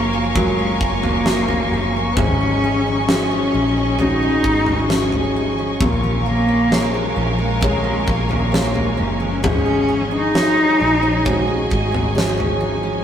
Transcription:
0.00 0.77 F#1 medium
0.00 0.36 F#3 medium
0.00 2.13 F#3 medium
0.00 0.12 A#3 medium
0.00 0.37 A#3 medium
0.00 0.58 C#4 medium
0.00 0.33 F4 soft
0.00 0.36 F4 medium
0.00 0.33 F#4 medium
0.00 0.33 A#4 medium
0.00 2.14 A#4 medium
0.00 2.14 F5 medium
0.00 5.77 G#5 medium
0.00 13.04 C#6 medium
0.13 1.49 A#3 medium
0.35 2.67 F#3 medium
0.35 0.83 G#3 medium
0.35 1.23 F4 soft
0.35 0.81 F4 medium
0.35 1.23 F#4 soft
0.35 1.24 A#4 medium
0.35 kick medium
0.35 floor tom medium
0.59 1.04 C#4 medium
0.81 1.68 F#1 medium
0.81 2.20 A#3 loud
0.81 1.26 F4 medium
0.81 kick medium
1.03 1.73 C#4 medium
1.03 floor tom medium
1.25 2.14 F4 soft
1.25 2.18 F4 medium
1.25 2.14 F#4 soft
1.25 2.14 A#4 medium
1.25 snare loud
1.48 1.95 A#3 medium
1.48 floor tom medium
1.72 2.14 F#1 medium
1.72 2.40 C#4 medium
1.96 2.27 A#3 medium
2.16 3.49 G#1 loud
2.16 3.98 G#2 medium
2.16 5.77 G#3 medium
2.16 3.09 C#4 loud
2.16 5.77 G#4 medium
2.16 2.63 G#4 medium
2.16 5.77 D#5 medium
2.16 kick medium
2.16 floor tom loud
2.41 2.85 D#4 medium
2.64 3.09 G#4 medium
2.86 3.53 D#4 medium
3.07 3.96 C#4 medium
3.07 4.02 C#4 medium
3.07 3.96 F#4 soft
3.07 3.96 G#4 medium
3.07 4.00 G#4 medium
3.07 snare loud
3.31 3.76 C#4 medium
3.54 4.41 A#1 medium
3.54 4.21 D#4 medium
3.77 5.13 C#4 medium
3.98 5.81 G#2 medium
3.98 4.87 C#4 medium
3.98 5.36 D#4 loud
3.98 4.87 F#4 soft
3.98 4.87 G#4 medium
3.98 4.45 G#4 medium
3.98 floor tom medium
4.23 4.67 D#4 medium
4.44 5.77 G#1 medium
4.44 4.90 G#4 medium
4.44 kick medium
4.66 5.35 D#4 medium
4.66 floor tom medium
4.90 5.78 C#4 soft
4.90 5.78 F#4 soft
4.90 5.81 G#4 medium
4.90 5.78 G#4 soft
4.90 snare loud
5.12 5.58 C#4 medium
5.12 floor tom medium
5.36 5.90 D#4 medium
5.58 6.03 C#4 medium
5.80 7.13 A#1 loud
5.80 7.60 A#2 medium
5.80 9.41 A#3 medium
5.80 6.25 F4 medium
5.80 9.40 A#4 medium
5.80 9.41 F5 medium
5.80 9.41 G#5 medium
5.80 kick loud
5.80 floor tom loud
6.03 6.48 C#4 medium
6.26 7.13 A#3 loud
6.26 6.70 F4 medium
6.48 7.16 C#4 medium
6.72 7.60 F4 medium
6.72 7.60 G#4 medium
6.72 7.60 A#4 medium
6.72 7.60 C#5 medium
6.72 snare loud
6.94 7.38 G#3 medium
7.16 8.04 A#1 medium
7.16 7.83 C#4 medium
7.38 8.74 G#3 medium
7.61 9.44 A#2 medium
7.61 8.12 G#3 medium
7.61 8.05 F4 medium
7.61 8.51 G#4 medium
7.61 8.51 A#4 medium
7.61 8.51 C#5 medium
7.61 kick medium
7.61 floor tom medium
7.84 8.29 C#4 medium
8.07 8.95 A#1 medium
8.07 8.32 A#3 medium
8.07 8.51 F4 medium
8.07 kick medium
8.29 9.25 A#3 medium
8.29 8.97 C#4 medium
8.29 floor tom medium
8.52 9.43 F4 medium
8.52 9.41 G#4 soft
8.52 9.41 A#4 soft
8.52 9.42 C#5 medium
8.52 snare loud
8.74 9.19 G#3 medium
8.74 floor tom medium
8.97 9.44 F#1 medium
8.97 9.65 C#4 medium
9.20 10.57 G#3 medium
9.20 9.45 C#4 medium
9.43 10.77 G#1 loud
9.43 11.24 G#2 medium
9.43 13.04 G#3 medium
9.43 10.09 C#4 loud
9.43 9.87 G#4 medium
9.43 13.04 G#4 medium
9.43 13.04 D#5 medium
9.43 13.04 G#5 medium
9.43 kick medium
9.43 floor tom loud
9.66 10.10 D#4 medium
9.88 10.33 G#4 medium
10.11 10.79 D#4 medium
10.16 11.92 D#4 loud
10.34 11.23 F#4 medium
10.34 11.24 G#4 medium
10.34 11.23 G#4 soft
10.34 11.24 C#5 medium
10.34 snare loud
10.57 11.02 C#4 medium
10.80 11.68 A#1 medium
10.80 11.46 D#4 medium
11.03 12.37 C#4 medium
11.25 13.04 G#2 medium
11.25 12.14 F#4 medium
11.25 12.14 G#4 medium
11.25 11.69 G#4 medium
11.25 12.14 C#5 medium
11.25 kick medium
11.25 floor tom medium
11.47 11.91 D#4 medium
11.70 13.04 G#1 loud
11.70 12.14 G#4 medium
11.70 kick medium
11.92 12.59 D#4 medium
11.92 floor tom medium
12.15 13.04 F#4 soft
12.15 13.04 G#4 medium
12.15 13.04 G#4 soft
12.15 13.04 C#5 medium
12.15 snare loud
12.37 12.83 C#4 medium
12.37 floor tom medium
12.61 13.04 D#4 medium
12.83 13.04 C#4 medium

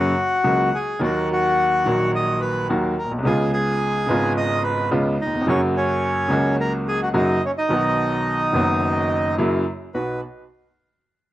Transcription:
0.00 0.12 F#2 medium
0.00 0.12 C#3 medium
0.00 0.12 F#3 medium
0.00 0.12 A#3 medium
0.00 0.12 F#4 medium
0.00 0.70 F#4 medium
0.00 0.78 F#5 loud
0.44 0.69 C#2 medium
0.44 0.69 C#3 medium
0.44 0.68 F#3 medium
0.44 0.69 A#3 medium
0.44 0.69 F#4 medium
0.74 1.00 G#4 medium
0.74 1.01 G#5 medium
0.99 1.81 D#2 medium
0.99 1.81 D#3 medium
0.99 1.81 F#3 medium
0.99 1.82 A#3 medium
0.99 1.28 F#4 medium
1.04 1.83 F#4 medium
1.04 1.29 F#5 loud
1.32 2.11 F#4 medium
1.32 2.11 F#5 loud
1.84 2.66 A#1 medium
1.84 2.66 A#2 medium
1.84 2.65 D#3 medium
1.84 2.66 F#3 medium
1.84 2.66 A#3 medium
1.89 2.67 F#4 medium
2.15 2.40 D#5 medium
2.15 2.41 D#6 loud
2.40 2.67 B4 medium
2.40 2.68 B5 loud
2.69 2.93 D#2 medium
2.69 2.93 D#3 medium
2.69 2.93 F#3 medium
2.69 2.93 A#3 medium
2.69 2.93 F#4 medium
2.99 3.11 A#4 medium
2.99 3.12 A#5 medium
3.04 3.11 A#1 medium
3.11 3.18 B1 medium
3.19 3.25 C2 medium
3.23 4.04 C#2 medium
3.23 3.24 C#3 medium
3.23 4.04 C#3 medium
3.23 4.04 G#3 medium
3.23 4.05 B3 medium
3.23 3.51 G#4 medium
3.23 3.52 G#5 medium
3.27 4.05 F4 medium
3.53 4.33 G#4 medium
3.53 4.33 G#5 loud
4.06 4.88 G#1 medium
4.06 4.88 G#2 medium
4.06 4.87 C#3 medium
4.06 4.88 G#3 medium
4.06 4.88 B3 medium
4.10 4.89 F4 medium
4.37 4.63 D#5 medium
4.37 4.63 D#6 loud
4.64 4.90 B4 medium
4.64 4.90 B5 loud
4.91 5.15 C#2 loud
4.91 5.15 C#3 medium
4.91 5.15 G#3 medium
4.91 5.15 B3 medium
4.91 5.15 F4 medium
5.21 5.46 D#4 medium
5.21 5.46 D#5 loud
5.26 5.33 D#2 medium
5.34 5.41 E2 medium
5.41 5.48 F2 medium
5.46 6.27 F#2 loud
5.46 6.26 C#3 medium
5.46 6.27 F#3 medium
5.46 6.27 A#3 medium
5.46 5.61 C#4 medium
5.46 6.28 F#4 medium
5.46 5.61 C#5 loud
5.77 6.55 C#4 medium
5.77 6.56 C#5 loud
6.30 7.10 C#2 medium
6.30 7.10 C#3 loud
6.30 7.10 F#3 medium
6.30 7.10 A#3 medium
6.30 7.11 F#4 medium
6.60 6.73 A#4 medium
6.60 6.73 A#5 loud
6.88 7.00 G#4 medium
6.88 7.01 G#5 loud
7.03 7.09 F#4 medium
7.03 7.09 F#5 medium
7.14 7.38 F#2 medium
7.14 7.37 C#3 medium
7.14 7.38 F#3 medium
7.14 7.38 A#3 medium
7.14 7.42 D#4 medium
7.14 7.38 F#4 medium
7.14 7.44 D#5 loud
7.46 7.52 C#4 medium
7.46 7.51 C#5 medium
7.58 9.36 D#4 medium
7.58 9.35 D#5 loud
7.69 8.50 B1 medium
7.69 8.50 B2 medium
7.69 8.49 D#3 medium
7.69 8.50 F#3 medium
7.69 8.50 B3 medium
7.73 8.51 F#4 medium
8.52 9.34 F#1 medium
8.52 9.34 F#2 medium
8.52 9.33 D#3 medium
8.52 9.34 F#3 medium
8.52 9.35 B3 medium
8.52 9.35 F#4 medium
9.38 9.63 F#2 medium
9.38 9.62 C#3 medium
9.38 9.63 F#3 loud
9.38 9.63 A#3 medium
9.38 9.63 E4 medium
9.94 10.19 B1 medium
9.94 10.19 B3 medium
9.94 10.19 D#4 soft
9.94 10.19 F#4 medium
9.94 10.21 B4 medium

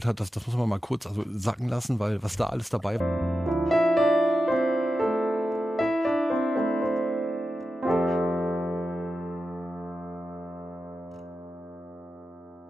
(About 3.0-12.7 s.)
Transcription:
3.00 3.16 F2 medium
3.00 3.48 G3 medium
3.00 3.48 A3 soft
3.00 3.48 C4 medium
3.00 3.47 D4 medium
3.00 3.48 E4 medium
3.00 3.48 F4 medium
3.00 3.48 C5 medium
3.00 3.48 D5 medium
3.00 3.48 E5 medium
3.21 3.46 F2 medium
3.46 3.68 D2 medium
3.46 3.81 F3 soft
3.46 3.81 D4 soft
3.46 3.72 E4 medium
3.71 3.97 E4 medium
3.71 3.98 E5 loud
3.97 4.47 D4 medium
3.97 4.51 D5 medium
4.48 4.99 C4 medium
4.48 4.97 C5 medium
4.99 5.50 A3 medium
4.99 5.49 A4 medium
5.79 6.04 E4 medium
5.79 6.03 E5 medium
6.05 6.30 D4 medium
6.05 6.32 D5 medium
6.30 6.55 C4 medium
6.30 6.54 C5 medium
6.56 6.91 A3 soft
6.56 6.81 C4 soft
6.56 6.92 E4 soft
6.56 6.80 C5 medium
6.82 7.57 C4 soft
6.82 7.56 C5 medium
7.83 11.10 F2 medium
7.83 11.06 C4 medium
7.83 11.09 F4 medium
7.88 11.11 G4 medium
7.88 11.13 A4 medium

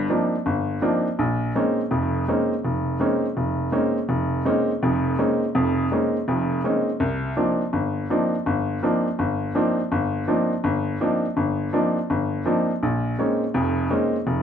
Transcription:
0.09 0.34 F3 soft
0.09 0.35 A#3 soft
0.09 0.35 C4 soft
0.09 0.35 D4 soft
0.09 0.35 D#4 medium
0.46 0.78 G1 medium
0.82 1.07 F3 soft
0.82 1.07 A#3 soft
0.82 1.07 C4 soft
0.82 1.07 D4 soft
0.82 1.07 D#4 medium
1.19 1.50 A#1 medium
1.55 1.80 G#3 soft
1.55 1.80 A#3 soft
1.55 1.80 C4 soft
1.55 1.80 C#4 soft
1.55 1.80 D#4 medium
1.91 2.23 F1 medium
1.91 2.23 F2 medium
2.28 2.53 G#3 soft
2.28 2.53 A#3 soft
2.28 2.53 C4 soft
2.28 2.53 C#4 soft
2.28 2.53 D#4 medium
2.65 2.96 F1 medium
3.00 3.25 G#3 soft
3.00 3.25 A#3 soft
3.00 3.25 C4 soft
3.00 3.25 C#4 soft
3.00 3.25 D#4 medium
3.37 3.68 F1 medium
3.72 3.97 G#3 soft
3.72 3.97 A#3 soft
3.72 3.97 C4 soft
3.72 3.97 C#4 soft
3.72 3.98 D#4 medium
4.09 4.41 F1 medium
4.45 4.70 G#3 soft
4.45 4.70 A#3 soft
4.45 4.70 C4 soft
4.45 4.70 C#4 soft
4.45 4.71 D#4 medium
4.83 5.14 F1 medium
4.83 5.14 F2 medium
5.18 5.43 G#3 soft
5.18 5.43 A#3 soft
5.18 5.43 C4 soft
5.18 5.43 C#4 soft
5.18 5.43 D#4 medium
5.55 5.87 F1 medium
5.55 5.86 F2 medium
5.92 6.16 G#3 medium
5.92 6.16 A#3 soft
5.92 6.16 C4 soft
5.92 6.16 C#4 soft
5.92 6.16 D#4 medium
6.28 6.59 F1 medium
6.28 6.59 F2 medium
6.64 6.89 G#3 soft
6.64 6.88 A#3 soft
6.64 6.89 C4 soft
6.64 6.89 C#4 soft
6.64 6.89 D#4 medium
7.00 7.32 C2 medium
7.36 7.61 F3 soft
7.36 7.61 A#3 soft
7.36 7.61 C4 soft
7.36 7.61 D4 soft
7.36 7.62 D#4 medium
7.73 8.04 G1 medium
8.10 8.34 F3 soft
8.10 8.34 A#3 soft
8.10 8.34 C4 soft
8.10 8.34 D4 soft
8.10 8.35 D#4 medium
8.46 8.77 G1 medium
8.83 9.07 F3 medium
8.83 9.07 A#3 soft
8.83 9.07 C4 soft
8.83 9.07 D4 soft
8.83 9.07 D#4 medium
9.19 9.50 G1 medium
9.55 9.79 F3 medium
9.55 9.79 A#3 soft
9.55 9.79 C4 soft
9.55 9.80 D4 soft
9.55 9.80 D#4 medium
9.92 10.23 G1 medium
10.27 10.52 F3 soft
10.27 10.52 A#3 soft
10.27 10.52 C4 soft
10.27 10.52 D4 soft
10.27 10.52 D#4 medium
10.64 10.95 G1 medium
11.01 11.25 F3 medium
11.01 11.25 A#3 soft
11.01 11.25 C4 soft
11.01 11.25 D4 soft
11.01 11.25 D#4 medium
11.37 11.68 G1 medium
11.73 11.97 F3 soft
11.73 11.97 A#3 soft
11.73 11.98 C4 soft
11.73 11.98 D4 soft
11.73 11.98 D#4 medium
12.10 12.41 G1 medium
12.45 12.70 F3 soft
12.45 12.70 A#3 soft
12.45 12.70 C4 soft
12.45 12.70 D4 soft
12.45 12.71 D#4 medium
12.83 13.14 A#1 medium
13.19 13.43 G#3 soft
13.19 13.43 A#3 soft
13.19 13.43 C4 soft
13.19 13.43 C#4 soft
13.19 13.43 D#4 medium
13.54 13.86 F1 medium
13.54 13.86 F2 medium
13.90 14.15 G#3 medium
13.90 14.15 A#3 soft
13.90 14.15 C4 soft
13.90 14.15 C#4 soft
13.90 14.15 D#4 medium
14.27 14.42 F1 medium

